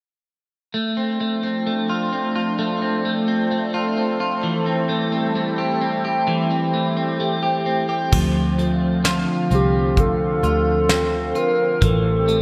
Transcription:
0.74 F3 A3 C4 D4 A4
0.97 C4
1.20 A3
1.43 C4
1.67 A3
1.89 F4
2.13 C4
2.36 F4
2.59 A3
2.82 C4
3.05 A3
3.28 C4
3.51 A3
3.74 F4
3.97 C4
4.20 F4
4.43 E3 G3 E4
4.66 C4
4.89 A3
5.12 C4
5.35 A3
5.58 G4
5.81 C4
6.05 G4
6.27 E3 G4
6.51 C4
6.74 A3
6.97 C4
7.20 A3
7.43 G4
7.66 C4
7.89 G4
8.12 D2 D3 F3 C4 F4, kick, crash
8.58 A3, closed hi-hat
9.04 F4, snare, closed hi-hat
9.51 C2 C4 G4, closed hi-hat
9.97 A4, kick, closed hi-hat
10.43 D2 F4, closed hi-hat
10.89 C4, snare, closed hi-hat
11.35 F4 A#4, closed hi-hat
11.82 A1 E3 G3 G4 A4, kick, closed hi-hat
12.28 A3, closed hi-hat

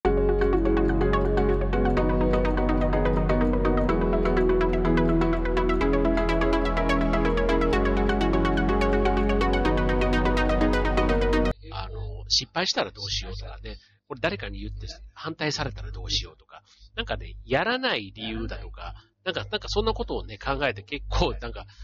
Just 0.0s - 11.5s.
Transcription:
0.05 F#1 C#3 F#3 G#3 C#4 F#4 G#4
0.17 C#5
0.29 F#4
0.41 G#3 C#4 F#4 F#5
0.53 E4 F#4
0.65 G#3 C#4 F#4 C#5
0.77 F#4
0.89 F#5
1.01 G#3 C#4 F#4 G#4
1.13 C#5
1.25 F#4 G#4
1.37 G#3 C#4 F#4 F#5
1.49 F#4
1.61 C#5
1.73 G#3 C#4 F#4 B4
1.85 F#5
1.97 F#1 D#3 B3 D#4 F#4
2.09 B4
2.21 D#4
2.33 B3 D#4 F#4 D#5
2.45 D#4
2.57 B3 D#4 F#4 B4
2.69 D#4
2.81 D#5
2.93 B3 D#4 G#4
3.05 B4
3.17 D#4
3.29 B3 D#4 F#4 D#5
3.41 D#4 A#4
3.53 B4
3.65 B3 D#4 F#4
3.77 D#5
3.89 E1 E3 B3 E4 F#4 G#4
4.01 B4
4.13 E4
4.25 B3 E4 F#4 E5
4.37 E4 F#4
4.49 B3 E4 F#4 B4
4.61 E4
4.73 E5
4.85 B3 E4 G#4
4.97 B4
5.09 E4
5.21 B3 E4 F#4 E5
5.33 E4 F#4
5.45 B4
5.57 B3 E4 F#4
5.69 E5
5.81 E1 G#3 C#4 E4 G#4
5.93 C#5
6.05 E4 E5
6.17 C#4 E4 G#4 E5
6.29 E4
6.41 C#4 E4 G#4 C#5
6.53 E4
6.65 E5
6.77 C#4 E4 A#4
6.89 C#5
7.01 E4
7.13 C#4 E4 G#4 E5
7.25 E4 A#4
7.37 C#5
7.49 C#4 E4 G#4
7.61 E5
7.73 F#1 F#3 G#3 C#4 F#4 G#4
7.85 C#5
7.97 F#4
8.09 G#3 C#4 F#4 F#5
8.21 E4 F#4
8.33 G#3 C#4 F#4 C#5
8.45 F#4
8.57 F#5
8.69 G#3 C#4 F#4 G#4
8.81 C#5
8.93 F#4 G#4
9.05 G#3 C#4 F#4 F#5
9.17 F#4
9.29 C#5
9.41 G#3 C#4 F#4 B4
9.53 F#5
9.65 F#1 D#3 B3 D#4 F#4
9.77 B4
9.89 D#4
10.01 B3 D#4 F#4 D#5
10.13 D#4
10.25 B3 D#4 F#4 B4
10.37 D#4
10.49 D#5
10.61 B3 D#4 G#4
10.73 B4
10.85 D#4
10.97 B3 D#4 F#4 D#5
11.09 D#4 A#4
11.21 B4
11.33 B3 D#4 F#4
11.45 D#5

